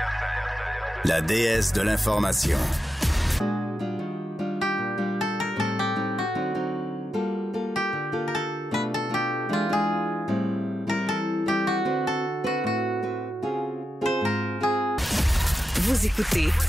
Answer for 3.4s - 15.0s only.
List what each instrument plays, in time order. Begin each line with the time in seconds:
Already playing: nylon-string guitar A#2, koto F#4 G#4
3.40 nylon-string guitar G#3 D4 F#4
3.79 nylon-string guitar G3 D4 F4
3.99 nylon-string guitar D#3
4.39 nylon-string guitar G3 D4 F4
4.61 koto G4
4.78 nylon-string guitar A#2
4.98 nylon-string guitar G3 D4 F4
5.21 koto A4
5.40 koto A#4
5.56 nylon-string guitar A2 G3 C4 D#4, koto A4
5.79 koto G4
5.96 nylon-string guitar G3 C4 D#4
6.19 koto F#4
6.35 nylon-string guitar D3 F#3 C4 D#4
6.55 nylon-string guitar F#3 C4 D#4
7.13 nylon-string guitar G3 A#3 F4 A4
7.53 nylon-string guitar A#3 F4 A4
7.76 koto G4
7.93 nylon-string guitar D3
8.12 nylon-string guitar A#3 F4 A4
8.28 koto A#4
8.35 koto A4
8.71 nylon-string guitar B2 A3 D4 F4, koto B4
8.94 koto A4
9.09 nylon-string guitar A3 D4 F4
9.14 koto G4
9.49 nylon-string guitar E3 G#3 D4 F4
9.53 koto F4
9.69 nylon-string guitar G#3 D4 F4, koto G#4
10.28 nylon-string guitar A2 G3 C4 E4
10.87 nylon-string guitar G3 C4 E4, koto A#4
11.07 nylon-string guitar E3, koto A4
11.46 nylon-string guitar G3 C4 E4, koto G4
11.67 koto F#4
11.85 nylon-string guitar D3 C4 F#4 B4
12.07 koto A4
12.44 nylon-string guitar C4 F#4 B4, koto F#4
12.64 nylon-string guitar A2, koto F#4
13.03 nylon-string guitar C4 F#4 B4
13.42 nylon-string guitar C#3 C4 F4 G#4
14.01 nylon-string guitar C4 F4 G#4
14.06 koto C5
14.21 nylon-string guitar G#2
14.25 koto A#4
14.60 nylon-string guitar C4 F4 G#4, koto G#4